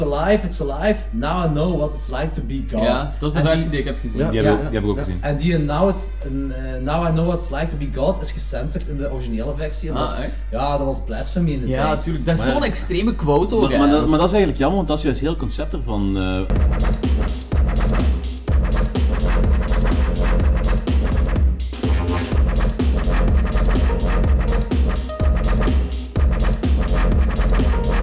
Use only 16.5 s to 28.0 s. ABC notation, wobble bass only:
X:1
M:4/4
L:1/16
Q:"Swing 16ths" 1/4=125
K:Bbmix
V:1 name="Wobble bass" clef=bass
F,,,3 z2 F,,, z2 F,,,3 F,,, z4 | F,,,3 z2 F,,, F,,,3 F,,, F,,, F,,, F,,,2 F,,,2 | F,,,3 z2 F,,, F,,,2 z4 F,,3 z | F,,,3 z2 F,,, F,,,3 F,,, F,,, F,,, F,,,2 F,,,2 |
F,,,3 z2 F,,, z2 F,,,3 F,,, z4 | F,,,3 z2 F,,, F,,,3 F,,, F,,, F,,, F,,,2 F,,,2 |]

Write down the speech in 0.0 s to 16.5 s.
alive, it's alive, now I know what it's like to be God. Ja, dat is de versie die ik heb gezien. Ja. Die hebben we ook- die gezien. En die in now, it's, in, eh, now I know what it's like to be God is gecensored in de originele versie. omdat- Ah, echt? Ja, dat was blasphemy in de Ja, tijd. natuurlijk. Dat is zo'n extreme quote ook. Maar, maar, dat, maar dat is eigenlijk jammer, want dat is juist heel concept ervan. eh,